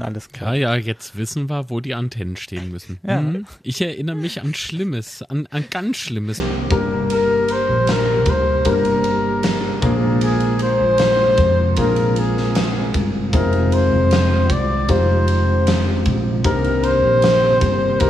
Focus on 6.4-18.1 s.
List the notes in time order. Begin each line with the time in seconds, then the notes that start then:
Already playing: C2 D#3 A#3 C4 D#4 G4 A#4
6.70 G1 G2 D3 G3 A#3 D4 G4 A#4, kick, ride
7.10 A#4, ride
7.48 C5, ride
7.68 A#1
7.87 A#4, snare, ride
8.26 D2, kick, ride
8.30 C5
8.65 G1 A#3 D4 G4 A#4, kick, ride
8.70 A#4
8.85 ride
9.04 ride
9.43 snare, ride
9.82 A#1 A#2 F3 G#3 A#3 D4 F4 G#4, kick, ride
10.21 G#4, ride
10.40 ride
10.59 C5, ride
10.80 A#1
10.98 snare, ride
11.37 F2 C4, kick, ride
11.76 A#1 A#3 D4 F4 G#4 A#4, kick, ride
11.96 ride
12.16 G#4, ride
12.37 snare
12.55 snare, ride
12.94 G1, kick, ride
13.33 F1 C3 D#3 C4 D#4 F4 G#4 A#4, kick, ride
13.53 ride
13.72 C5, ride
13.92 F1
14.11 snare, ride
14.50 C2 D5, kick, ride
14.88 F1 C4 D#4 F4 G4 C5, kick, ride
15.28 ride
15.67 snare, ride
16.05 A#1, kick, ride
16.44 C2 G2 D#3 A#3 C4 D#4 G4 A#4, kick, ride
16.64 ride
16.83 C5, ride
17.03 A#1
17.22 snare, ride
17.61 G1, kick, ride
18.00 C2 C4 D#4 G4 A#4 C5, kick, ride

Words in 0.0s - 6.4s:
alles klappt. Ja, ja, jetzt wissen wir, wo die Antennen stehen müssen. Ja. Hm. Ich erinnere mich an Schlimmes, an, an ganz Schlimmes.